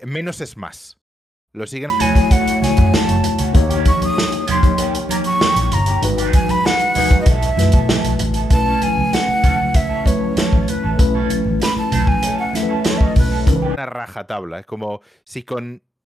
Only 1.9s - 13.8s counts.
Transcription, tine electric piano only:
1.90 1.98 A3 medium
1.90 2.00 E4 medium
1.90 2.01 F#4 medium
1.90 2.02 C#5 medium
1.98 2.09 A3 medium
1.98 2.10 E4 medium
1.98 2.10 F#4 medium
1.98 2.11 C#5 medium
2.13 2.44 A3 medium
2.13 2.45 E4 medium
2.13 2.45 F#4 medium
2.13 2.46 C#5 medium
2.60 3.20 A3 medium
2.60 3.20 E4 medium
2.60 3.21 F#4 medium
2.60 3.22 C#5 medium
3.53 4.23 A#3 loud
3.53 4.23 D#4 loud
3.53 4.24 G4 loud
3.53 4.24 C#5 loud
4.61 5.41 A#3 medium
4.61 5.41 D#4 medium
4.61 5.42 G4 medium
4.61 5.43 C#5 medium
6.02 6.61 G#3 medium
6.02 6.62 D#4 medium
6.02 6.62 F#4 medium
6.02 6.63 B4 loud
6.95 7.05 G#3 medium
6.95 7.06 D#4 medium
6.95 7.06 F#4 medium
6.95 7.07 B4 medium
7.10 7.26 G#3 medium
7.10 7.27 D#4 medium
7.10 7.27 F#4 medium
7.10 7.28 B4 medium
7.56 8.16 A3 medium
7.56 8.16 E4 medium
7.56 8.17 F#4 medium
7.56 8.18 B4 medium
8.50 9.29 A3 medium
8.50 9.29 C#4 medium
8.50 9.30 E4 medium
8.50 9.30 B4 medium
10.05 10.64 A3 medium
10.05 10.65 C#4 medium
10.05 10.65 E4 medium
10.05 10.66 B4 medium
10.98 11.77 A3 medium
10.98 11.77 C#4 medium
10.98 11.78 E4 medium
10.98 11.78 B4 medium
12.53 13.12 A3 medium
12.53 13.13 C#4 medium
12.53 13.14 E4 medium
12.53 12.62 A4 medium
12.63 13.17 B4 medium
13.46 13.77 E3 medium
13.46 13.77 C#4 medium
13.46 13.77 D#4 medium
13.46 13.55 A#4 medium
13.56 13.77 B4 loud

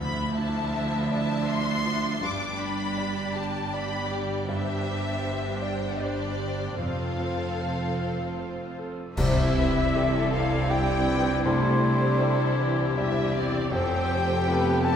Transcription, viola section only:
0.00 2.19 F3 medium
0.00 4.45 D4 medium
2.23 6.75 G3 medium
4.49 6.75 D4 medium
6.79 8.97 C4 medium
6.79 8.93 F4 medium
9.17 9.53 G3 medium
9.17 9.90 E4 medium
9.57 11.41 C4 medium
9.94 10.69 A4 medium
10.69 11.07 G4 medium
11.07 11.45 F3 medium
11.45 12.19 A3 medium
11.45 11.82 E4 medium
11.83 12.94 E4 medium
12.21 12.59 G3 medium
12.59 12.96 E3 medium
12.96 13.34 G3 medium
12.96 13.71 G4 medium
13.34 13.71 C4 medium
13.72 14.45 C4 medium
13.72 14.95 G4 medium
14.47 14.95 B3 medium

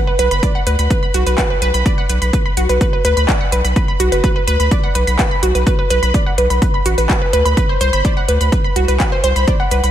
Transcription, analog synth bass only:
0.19 0.29 B1 medium
0.31 0.40 F#1 medium
0.67 0.76 D2 loud
0.79 0.88 D2 medium
1.14 1.24 B1 medium
1.26 1.35 B1 medium
1.62 1.71 B1 medium
1.74 1.83 B1 medium
2.09 2.19 B1 loud
2.22 2.31 B1 medium
2.57 2.67 B1 medium
2.69 2.78 B1 medium
3.05 3.14 D2 medium
3.17 3.26 D2 medium
3.52 3.62 B1 medium
3.65 3.74 B1 medium
4.00 4.09 B1 loud
4.12 4.21 F#1 medium
4.47 4.57 D2 medium
4.60 4.69 D2 medium
4.95 5.05 B1 medium
5.07 5.16 B1 medium
5.43 5.52 B1 medium
5.55 5.64 B1 medium
5.90 6.00 B1 medium
6.03 6.12 B1 medium
6.38 6.48 B1 medium
6.50 6.59 B1 medium
6.86 6.95 A1 medium
6.98 7.07 A1 medium
7.33 7.43 D2 medium
7.45 7.55 D2 medium
7.81 7.90 C2 loud
7.93 8.02 G1 medium
8.28 8.38 D2 loud
8.41 8.50 D2 medium
8.76 8.86 C2 medium
8.88 8.97 C2 medium
9.24 9.33 C2 medium
9.36 9.45 C2 medium
9.71 9.81 C2 medium
9.84 9.90 C2 medium

